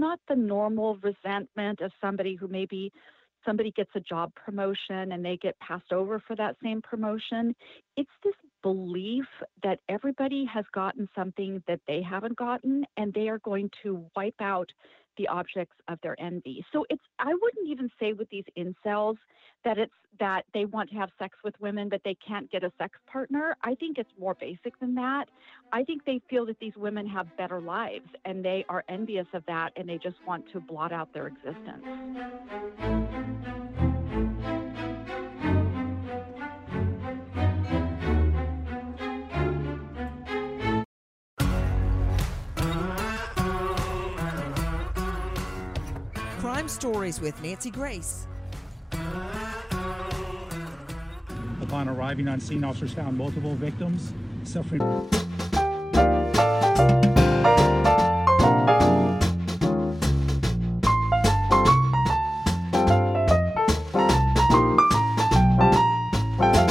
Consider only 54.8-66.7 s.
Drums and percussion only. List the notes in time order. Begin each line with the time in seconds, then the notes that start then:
55.12 kick, snare, hi-hat pedal
55.39 snare
55.52 kick, snare
55.93 brush sweep, kick, snare
56.33 kick, snare, hi-hat pedal
56.61 snare
56.75 hi-hat pedal, high tom
56.89 high tom
57.03 high tom
57.16 brush sweep, kick, snare, crash
57.57 kick, snare, hi-hat pedal
57.84 snare
57.98 kick, snare
58.39 brush sweep, kick, snare
58.80 kick, snare
59.21 kick, snare, hi-hat pedal
59.47 snare
59.61 brush sweep, kick, snare
60.01 kick, snare, hi-hat pedal
60.28 snare
60.43 kick, snare
60.83 brush sweep, kick, snare
61.24 kick, snare, hi-hat pedal
61.50 snare
61.65 kick, snare
62.05 brush sweep, kick, snare
62.46 kick, snare, hi-hat pedal
62.73 snare
62.87 kick, snare
63.28 brush sweep, kick, snare
63.68 kick, snare, hi-hat pedal
64.09 kick, snare, hi-hat pedal
64.36 snare
64.50 brush sweep, kick, snare
64.90 kick, snare, hi-hat pedal
65.17 snare
65.31 kick, snare
65.72 brush sweep, kick, snare
66.13 kick, snare
66.53 snare, hi-hat pedal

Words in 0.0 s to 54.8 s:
not the normal resentment of somebody who maybe somebody gets a job promotion and they get passed over for that same promotion. It's this belief that everybody has gotten something that they haven't gotten and they are going to wipe out the objects of their envy. So it's I wouldn't even say with these incels that it's that they want to have sex with women but they can't get a sex partner. I think it's more basic than that. I think they feel that these women have better lives and they are envious of that and they just want to blot out their existence. Crime Stories with Nancy Grace. Upon arriving on scene, officers found multiple victims suffering